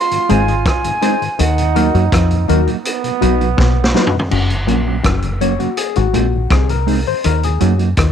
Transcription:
Already playing: trombone F4, flute C6
0.11 tonewheel organ G#2 D#3, closed hi-hat
0.29 fingered electric bass G#1, clav G#2, clean electric guitar G#3 C4 D#4 G#4, tonewheel organ G#3 C4 D#4, synth stab D#4 G#4 C5, flute G#5, closed hi-hat
0.48 tonewheel organ G#2 D#3, synth stab G#4 C5, closed hi-hat
0.66 flute G#5, kick, cross-stick, closed hi-hat
0.84 tonewheel organ G#2 D#3, closed hi-hat
1.01 tonewheel organ G#3 C4 D#4, clean electric guitar G#3 C4 D#4 G#4, synth stab D#4 G#4 C5, closed hi-hat
1.21 tonewheel organ G#2 D#3, closed hi-hat
1.39 fingered electric bass D#2, clav D#3, trombone D#4, flute F#5, closed hi-hat
1.58 tonewheel organ D#2 A#2, closed hi-hat
1.75 clean electric guitar F#3 A#3 D#4 F#4, tonewheel organ F#3 A#3 D#4, synth stab D#4 F#4 A#4, closed hi-hat
1.94 fingered electric bass F#2, clav F#3, clean electric guitar F#3 A#3 D#4 F#4, closed hi-hat
2.12 fingered electric bass F2, clav F3, kick, cross-stick, closed hi-hat
2.31 tonewheel organ D#2 A#2, closed hi-hat
2.48 fingered electric bass D#2, clav D#3, tonewheel organ F#3 A#3 D#4, clean electric guitar F#3 A#3 D#4 F#4, synth stab D#4 F#4 A#4, closed hi-hat
2.67 tonewheel organ D#2 A#2, clean electric guitar F#3 A#3 D#4 F#4, closed hi-hat
2.85 trombone B3, closed hi-hat
3.04 tonewheel organ B2, closed hi-hat
3.21 fingered electric bass B1, clav B2, tonewheel organ F#3 B3 D#4, clean electric guitar F#3 B3 D#4 F#4, synth stab D#4 F#4 B4, closed hi-hat
3.39 tonewheel organ B2, clean electric guitar F#3 B3 D#4 F#4, synth stab F#4 B4, closed hi-hat
3.57 fingered electric bass B1, clav B2, kick, snare
3.76 tonewheel organ B2
3.84 snare
3.94 tonewheel organ F#3 B3 D#4, clean electric guitar F#3 B3 D#4 F#4, synth stab D#4 F#4 B4, snare
4.07 floor tom
4.12 tonewheel organ B2
4.19 floor tom
4.31 fingered electric bass F#1, clav F#2, crash
4.49 tonewheel organ F#2 C#3, closed hi-hat
4.67 fingered electric bass A#1, clav A#2, clean electric guitar F#3 A#3 C#4 F#4, tonewheel organ F#3 A#3 C#4, closed hi-hat
4.87 clean electric guitar F#3 A#3 C#4 F#4
5.04 fingered electric bass F#1, clav F#2, kick, cross-stick, closed hi-hat
5.22 tonewheel organ F#2 C#3, closed hi-hat
5.41 clean electric guitar F#3 A#3 C#4 F#4, tonewheel organ F#3 A#3 C#4, synth stab C#5, closed hi-hat
5.59 tonewheel organ F#2 C#3, clean electric guitar F#3 A#3 C#4 F#4, synth stab F#4, closed hi-hat
5.77 synth stab G#4, closed hi-hat
5.96 fingered electric bass G#1, clav G#2, tonewheel organ G#2 D#3, synth stab F#4, closed hi-hat
6.13 fingered electric bass A#1, clav A#2, clean electric guitar G#3 C4 D#4 G#4, tonewheel organ G#3 C4 D#4, closed hi-hat
6.33 tonewheel organ G#2 D#3
6.51 fingered electric bass C2, clav C3, synth stab G#4, kick, cross-stick, closed hi-hat
6.69 tonewheel organ G#2 D#3, synth stab A#4, closed hi-hat
6.86 clean electric guitar G#3 C4 D#4 G#4, tonewheel organ G#3 C4 D#4, open hi-hat
7.06 tonewheel organ G#2 D#3, synth stab C5
7.24 fingered electric bass D#2, clav D#3, synth stab A#4, closed hi-hat
7.43 tonewheel organ D#2 A#2, synth stab G#4, closed hi-hat
7.60 fingered electric bass F#2, clean electric guitar F#3 A#3 D#4 F#4, tonewheel organ F#3 A#3 D#4, clav F#3, closed hi-hat
7.78 clean electric guitar F#3 A#3 D#4 F#4, closed hi-hat
7.97 fingered electric bass D#2, clav D#3, kick, cross-stick, closed hi-hat

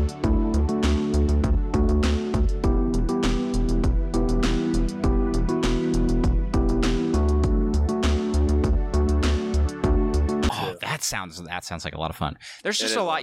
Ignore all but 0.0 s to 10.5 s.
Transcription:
Already playing: string machine D3 D4 F#4 A4
0.09 closed hi-hat
0.24 analog synth bass D2, tine electric piano A3 D4 E4, kick, closed hi-hat
0.54 analog synth bass D2, closed hi-hat
0.69 tine electric piano A3 D4 F#4, closed hi-hat
0.84 analog synth bass D2, snare, closed hi-hat
1.14 analog synth bass D2, closed hi-hat
1.29 analog synth bass D2, closed hi-hat
1.44 analog synth bass D2, kick, closed hi-hat
1.74 analog synth bass D2, tine electric piano A3 D4 F#4, kick, closed hi-hat
1.89 analog synth bass D2, closed hi-hat
2.04 analog synth bass D2, snare, closed hi-hat
2.34 analog synth bass D2, kick, closed hi-hat
2.49 closed hi-hat
2.64 analog synth bass E1, string machine E3 G3 E4 B4, tine electric piano B3 E4 G4, kick, closed hi-hat
2.94 analog synth bass E1, closed hi-hat
3.09 tine electric piano B3 E4 G4, closed hi-hat
3.24 analog synth bass E1, snare, closed hi-hat
3.54 analog synth bass E1, closed hi-hat
3.69 analog synth bass E1, closed hi-hat
3.84 analog synth bass E1, kick, closed hi-hat
4.14 analog synth bass E1, tine electric piano B3 E4 G4, closed hi-hat
4.29 analog synth bass E1, closed hi-hat
4.44 analog synth bass E1, snare, closed hi-hat
4.74 analog synth bass E1, closed hi-hat
4.89 closed hi-hat
5.04 analog synth bass E1, tine electric piano B3 E4 G4, kick, closed hi-hat
5.34 analog synth bass E1, closed hi-hat
5.49 tine electric piano B3 E4 F#4, closed hi-hat
5.64 analog synth bass E1, snare, closed hi-hat
5.94 analog synth bass E1, closed hi-hat
6.09 analog synth bass E1, closed hi-hat
6.24 analog synth bass E1, kick, closed hi-hat
6.53 analog synth bass E1, tine electric piano B3 E4 G4, kick, closed hi-hat
6.69 analog synth bass E1, closed hi-hat
6.84 analog synth bass E1, snare, closed hi-hat
7.14 analog synth bass D2, string machine D3 D4 F#4 A4, tine electric piano A3 D4 F#4, closed hi-hat
7.29 closed hi-hat
7.44 kick, closed hi-hat
7.74 analog synth bass D2, closed hi-hat
7.89 tine electric piano A3 D4 F#4, closed hi-hat
8.04 analog synth bass D2, snare, closed hi-hat
8.34 analog synth bass D2, closed hi-hat
8.49 analog synth bass D2, closed hi-hat
8.64 analog synth bass D2, kick, closed hi-hat
8.94 analog synth bass D2, tine electric piano A3 D4 F#4, closed hi-hat
9.09 analog synth bass D2, closed hi-hat
9.24 analog synth bass D2, snare, closed hi-hat
9.54 analog synth bass D2, closed hi-hat
9.69 closed hi-hat
9.84 analog synth bass D2, tine electric piano A3 D4 F#4, kick, closed hi-hat
10.14 analog synth bass D2, closed hi-hat
10.29 tine electric piano A3 D4 F#4, closed hi-hat
10.44 analog synth bass D2, snare, closed hi-hat

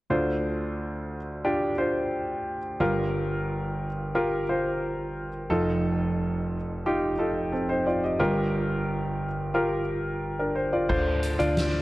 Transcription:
0.10 grand piano D2 D3 D4 F4 C5
1.45 grand piano D4 F4 G4
1.78 grand piano D4 F4 C5
2.80 grand piano G1 G2 F4 G4 A#4
4.15 grand piano F4 G4 A#4
4.49 grand piano F4 G4 C5
5.50 grand piano F1 F2 D#4 F4 A4
6.86 grand piano D#4 F4 G4
7.18 grand piano D#4 F4 A4
7.52 grand piano C4 A4
7.69 grand piano D#4 C5
7.86 grand piano F4 D5
8.04 grand piano G4 D#5
8.19 grand piano G1 G2 F4 G4 A#4
9.54 grand piano F4 G4 A#4
10.39 grand piano D4 A#4
10.56 grand piano C5
10.73 grand piano F4 D5
10.89 fingered electric bass D2, grand piano D3 D4 F4 C5, kick, crash
11.23 closed hi-hat
11.39 fingered electric bass D2, grand piano D4 F4 D5, closed hi-hat
11.57 snare, closed hi-hat

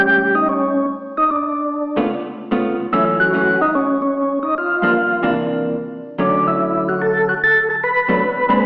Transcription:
Already playing: hollow-body jazz guitar A2 G3 C#4, tonewheel organ G4
0.35 tonewheel organ D#4
0.49 tonewheel organ C#4
1.17 tonewheel organ D#4
1.31 tonewheel organ D4
1.96 hollow-body jazz guitar C#3 A3 B3 F4
2.51 hollow-body jazz guitar C#3 A3 B3 F4
2.92 hollow-body jazz guitar F#2 E3 A3 C#4, tonewheel organ E4
3.20 tonewheel organ F#4
3.33 hollow-body jazz guitar F#2 E3 A3 C#4
3.61 tonewheel organ D#4
3.75 tonewheel organ C#4
4.02 tonewheel organ C#4
4.43 tonewheel organ D#4
4.58 tonewheel organ F4
4.82 hollow-body jazz guitar G2 F3 A#3 D4, tonewheel organ F4
5.23 hollow-body jazz guitar C3 E3 A#3 D4
6.18 hollow-body jazz guitar D3 F#3 A3 C#4, tonewheel organ D4
6.48 tonewheel organ E4
6.89 tonewheel organ F#4
7.02 tonewheel organ A4
7.29 tonewheel organ F#4
7.44 tonewheel organ A4
7.70 tonewheel organ A4
7.84 tonewheel organ B4
8.08 hollow-body jazz guitar B2 F#3 A3 D4
8.49 hollow-body jazz guitar A#2 G#3 C4 D4

